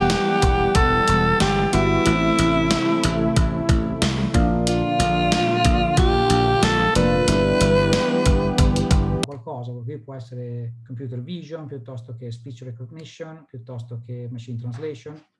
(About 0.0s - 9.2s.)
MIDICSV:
0, 0, Header, 1, 6, 480
1, 0, Start_track
1, 0, Tempo, 652174
1, 1515, Time_signature, 4, 2, 24, 8
1, 6801, End_track
2, 0, Start_track
2, 0, Title_t, "Alto saxophone"
2, 0, Program_c, 0, 65
2, 0, Note_on_c, 0, 67, 96
2, 551, Note_on_c, 0, 69, 97
2, 562, Note_off_c, 0, 67, 0
2, 1033, Note_off_c, 0, 69, 0
2, 1037, Note_on_c, 0, 67, 93
2, 1276, Note_on_c, 0, 64, 84
2, 1287, Note_off_c, 0, 67, 0
2, 2715, Note_off_c, 0, 64, 0
2, 3449, Note_on_c, 0, 65, 88
2, 4372, Note_off_c, 0, 65, 0
2, 4408, Note_on_c, 0, 67, 92
2, 4884, Note_on_c, 0, 69, 94
2, 4895, Note_off_c, 0, 67, 0
2, 5119, Note_off_c, 0, 69, 0
2, 5122, Note_on_c, 0, 71, 95
2, 6529, Note_off_c, 0, 71, 0
2, 6801, End_track
3, 0, Start_track
3, 0, Title_t, "Synth keys"
3, 0, Program_c, 1, 88
3, 0, Control_c, 1, 64, 127
3, 0, Note_on_c, 1, 55, 66
3, 0, Note_on_c, 1, 59, 59
3, 0, Note_on_c, 1, 64, 60
3, 0, Note_on_c, 1, 78, 73
3, 209, Note_off_c, 1, 59, 0
3, 209, Note_off_c, 1, 64, 0
3, 212, Note_off_c, 1, 78, 0
3, 231, Note_off_c, 1, 55, 0
3, 1271, Note_on_c, 1, 55, 66
3, 1274, Note_on_c, 1, 59, 58
3, 1277, Note_on_c, 1, 64, 60
3, 1282, Note_on_c, 1, 66, 74
3, 1432, Note_off_c, 1, 55, 0
3, 1434, Note_off_c, 1, 59, 0
3, 1435, Note_off_c, 1, 64, 0
3, 1438, Note_off_c, 1, 66, 0
3, 1513, Note_on_c, 1, 52, 64
3, 1515, Note_on_c, 1, 57, 61
3, 1518, Note_on_c, 1, 59, 49
3, 1521, Note_on_c, 1, 64, 76
3, 1523, Control_c, 1, 64, 0
3, 1566, Note_on_c, 1, 60, 60
3, 1569, Note_off_c, 1, 59, 0
3, 1645, Control_c, 1, 64, 127
3, 2128, Note_off_c, 1, 52, 0
3, 2129, Note_off_c, 1, 57, 0
3, 2132, Note_off_c, 1, 64, 0
3, 2154, Note_off_c, 1, 60, 0
3, 3191, Note_on_c, 1, 53, 85
3, 3194, Note_on_c, 1, 58, 76
3, 3197, Note_on_c, 1, 62, 75
3, 3200, Note_on_c, 1, 65, 92
3, 3205, Control_c, 1, 64, 0
3, 3325, Control_c, 1, 64, 127
3, 3965, Note_off_c, 1, 53, 0
3, 3967, Note_off_c, 1, 58, 0
3, 3969, Note_off_c, 1, 62, 0
3, 3970, Note_off_c, 1, 65, 0
3, 5114, Note_on_c, 1, 53, 70
3, 5118, Note_on_c, 1, 58, 61
3, 5120, Note_on_c, 1, 62, 61
3, 5122, Note_on_c, 1, 65, 75
3, 5274, Note_off_c, 1, 53, 0
3, 5276, Note_off_c, 1, 58, 0
3, 5277, Note_off_c, 1, 62, 0
3, 5278, Note_off_c, 1, 65, 0
3, 5355, Note_on_c, 1, 55, 69
3, 5359, Note_on_c, 1, 59, 59
3, 5360, Note_on_c, 1, 62, 63
3, 5362, Control_c, 1, 64, 0
3, 5364, Note_on_c, 1, 64, 71
3, 5475, Control_c, 1, 64, 127
3, 5969, Note_off_c, 1, 55, 0
3, 5971, Note_off_c, 1, 59, 0
3, 5972, Note_off_c, 1, 62, 0
3, 5973, Note_off_c, 1, 64, 0
3, 6801, End_track
4, 0, Start_track
4, 0, Title_t, "Analog synth pad"
4, 0, Program_c, 2, 89
4, 0, Note_on_c, 2, 52, 70
4, 0, Note_on_c, 2, 55, 71
4, 0, Note_on_c, 2, 78, 78
4, 1493, Note_off_c, 2, 52, 0
4, 1493, Note_off_c, 2, 55, 0
4, 1494, Note_off_c, 2, 78, 0
4, 1513, Note_on_c, 2, 48, 75
4, 1513, Note_on_c, 2, 64, 83
4, 1514, Note_on_c, 2, 57, 67
4, 3177, Note_off_c, 2, 48, 0
4, 3177, Note_off_c, 2, 57, 0
4, 3177, Note_off_c, 2, 64, 0
4, 3194, Note_on_c, 2, 50, 79
4, 3195, Note_on_c, 2, 65, 87
4, 3196, Note_on_c, 2, 46, 75
4, 5333, Note_off_c, 2, 50, 0
4, 5333, Note_off_c, 2, 65, 0
4, 5334, Note_off_c, 2, 46, 0
4, 5360, Note_on_c, 2, 67, 86
4, 5361, Note_on_c, 2, 52, 77
4, 5361, Note_on_c, 2, 59, 71
4, 6801, Note_off_c, 2, 52, 0
4, 6801, Note_off_c, 2, 59, 0
4, 6801, Note_off_c, 2, 67, 0
4, 6801, End_track
5, 0, Start_track
5, 0, Title_t, "Slap bass"
5, 0, Program_c, 3, 36
5, 0, Note_on_c, 3, 28, 80
5, 102, Note_off_c, 3, 28, 0
5, 314, Note_on_c, 3, 28, 90
5, 487, Note_off_c, 3, 28, 0
5, 554, Note_on_c, 3, 28, 97
5, 727, Note_off_c, 3, 28, 0
5, 798, Note_on_c, 3, 28, 85
5, 969, Note_off_c, 3, 28, 0
5, 1037, Note_on_c, 3, 31, 88
5, 1209, Note_off_c, 3, 31, 0
5, 1277, Note_on_c, 3, 31, 74
5, 1449, Note_off_c, 3, 31, 0
5, 1517, Note_on_c, 3, 33, 89
5, 1689, Note_off_c, 3, 33, 0
5, 1757, Note_on_c, 3, 33, 86
5, 2024, Note_off_c, 3, 33, 0
5, 2239, Note_on_c, 3, 33, 95
5, 2410, Note_off_c, 3, 33, 0
5, 2476, Note_on_c, 3, 33, 100
5, 2648, Note_off_c, 3, 33, 0
5, 2715, Note_on_c, 3, 33, 88
5, 2887, Note_off_c, 3, 33, 0
5, 2957, Note_on_c, 3, 36, 83
5, 3129, Note_off_c, 3, 36, 0
5, 3198, Note_on_c, 3, 34, 82
5, 3542, Note_off_c, 3, 34, 0
5, 3674, Note_on_c, 3, 34, 93
5, 3942, Note_off_c, 3, 34, 0
5, 4158, Note_on_c, 3, 34, 89
5, 4330, Note_off_c, 3, 34, 0
5, 4397, Note_on_c, 3, 34, 106
5, 4569, Note_off_c, 3, 34, 0
5, 4636, Note_on_c, 3, 34, 85
5, 4808, Note_off_c, 3, 34, 0
5, 4875, Note_on_c, 3, 34, 82
5, 5048, Note_off_c, 3, 34, 0
5, 5116, Note_on_c, 3, 29, 77
5, 5288, Note_off_c, 3, 29, 0
5, 5354, Note_on_c, 3, 31, 91
5, 5527, Note_off_c, 3, 31, 0
5, 5597, Note_on_c, 3, 31, 90
5, 5864, Note_off_c, 3, 31, 0
5, 6078, Note_on_c, 3, 31, 92
5, 6250, Note_off_c, 3, 31, 0
5, 6318, Note_on_c, 3, 31, 99
5, 6490, Note_off_c, 3, 31, 0
5, 6557, Note_on_c, 3, 31, 85
5, 6729, Note_off_c, 3, 31, 0
5, 6801, End_track
6, 0, Start_track
6, 0, Title_t, "Drums"
6, 72, Note_on_c, 9, 38, 105
6, 73, Note_on_c, 9, 42, 93
6, 146, Note_off_c, 9, 38, 0
6, 147, Note_off_c, 9, 42, 0
6, 312, Note_on_c, 9, 42, 74
6, 314, Note_on_c, 9, 36, 79
6, 385, Note_off_c, 9, 42, 0
6, 388, Note_off_c, 9, 36, 0
6, 551, Note_on_c, 9, 42, 77
6, 553, Note_on_c, 9, 36, 77
6, 624, Note_off_c, 9, 42, 0
6, 627, Note_off_c, 9, 36, 0
6, 792, Note_on_c, 9, 42, 60
6, 865, Note_off_c, 9, 42, 0
6, 1033, Note_on_c, 9, 38, 106
6, 1034, Note_on_c, 9, 42, 71
6, 1106, Note_off_c, 9, 38, 0
6, 1107, Note_off_c, 9, 42, 0
6, 1273, Note_on_c, 9, 42, 66
6, 1347, Note_off_c, 9, 42, 0
6, 1513, Note_on_c, 9, 42, 93
6, 1587, Note_off_c, 9, 42, 0
6, 1756, Note_on_c, 9, 42, 72
6, 1830, Note_off_c, 9, 42, 0
6, 1992, Note_on_c, 9, 38, 102
6, 1993, Note_on_c, 9, 42, 92
6, 2066, Note_off_c, 9, 38, 0
6, 2066, Note_off_c, 9, 42, 0
6, 2234, Note_on_c, 9, 42, 76
6, 2308, Note_off_c, 9, 42, 0
6, 2476, Note_on_c, 9, 36, 79
6, 2476, Note_on_c, 9, 42, 75
6, 2550, Note_off_c, 9, 36, 0
6, 2550, Note_off_c, 9, 42, 0
6, 2715, Note_on_c, 9, 36, 92
6, 2717, Note_on_c, 9, 42, 59
6, 2789, Note_off_c, 9, 36, 0
6, 2791, Note_off_c, 9, 42, 0
6, 2958, Note_on_c, 9, 38, 102
6, 2959, Note_on_c, 9, 42, 69
6, 3031, Note_off_c, 9, 38, 0
6, 3033, Note_off_c, 9, 42, 0
6, 3196, Note_on_c, 9, 36, 100
6, 3198, Note_on_c, 9, 42, 70
6, 3270, Note_off_c, 9, 36, 0
6, 3272, Note_off_c, 9, 42, 0
6, 3437, Note_on_c, 9, 42, 92
6, 3511, Note_off_c, 9, 42, 0
6, 3679, Note_on_c, 9, 42, 73
6, 3753, Note_off_c, 9, 42, 0
6, 3915, Note_on_c, 9, 38, 101
6, 3916, Note_on_c, 9, 42, 88
6, 3989, Note_off_c, 9, 38, 0
6, 3990, Note_off_c, 9, 42, 0
6, 4155, Note_on_c, 9, 42, 74
6, 4157, Note_on_c, 9, 36, 76
6, 4229, Note_off_c, 9, 42, 0
6, 4231, Note_off_c, 9, 36, 0
6, 4395, Note_on_c, 9, 42, 78
6, 4396, Note_on_c, 9, 36, 77
6, 4469, Note_off_c, 9, 42, 0
6, 4470, Note_off_c, 9, 36, 0
6, 4636, Note_on_c, 9, 42, 61
6, 4710, Note_off_c, 9, 42, 0
6, 4878, Note_on_c, 9, 38, 104
6, 4879, Note_on_c, 9, 42, 77
6, 4951, Note_off_c, 9, 38, 0
6, 4952, Note_off_c, 9, 42, 0
6, 5118, Note_on_c, 9, 42, 71
6, 5192, Note_off_c, 9, 42, 0
6, 5357, Note_on_c, 9, 42, 95
6, 5430, Note_off_c, 9, 42, 0
6, 5598, Note_on_c, 9, 42, 77
6, 5672, Note_off_c, 9, 42, 0
6, 5836, Note_on_c, 9, 38, 100
6, 5837, Note_on_c, 9, 42, 93
6, 5909, Note_off_c, 9, 38, 0
6, 5910, Note_off_c, 9, 42, 0
6, 6076, Note_on_c, 9, 42, 76
6, 6078, Note_on_c, 9, 36, 76
6, 6150, Note_off_c, 9, 42, 0
6, 6152, Note_off_c, 9, 36, 0
6, 6317, Note_on_c, 9, 42, 77
6, 6318, Note_on_c, 9, 36, 82
6, 6391, Note_off_c, 9, 36, 0
6, 6391, Note_off_c, 9, 42, 0
6, 6449, Note_on_c, 9, 42, 46
6, 6522, Note_off_c, 9, 42, 0
6, 6555, Note_on_c, 9, 36, 94
6, 6557, Note_on_c, 9, 42, 61
6, 6629, Note_off_c, 9, 36, 0
6, 6630, Note_off_c, 9, 42, 0
6, 6801, End_track
0, 0, End_of_file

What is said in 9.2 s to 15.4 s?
qualcosa, per può essere computer vision, piuttosto che speech recognition, piuttosto che machine translation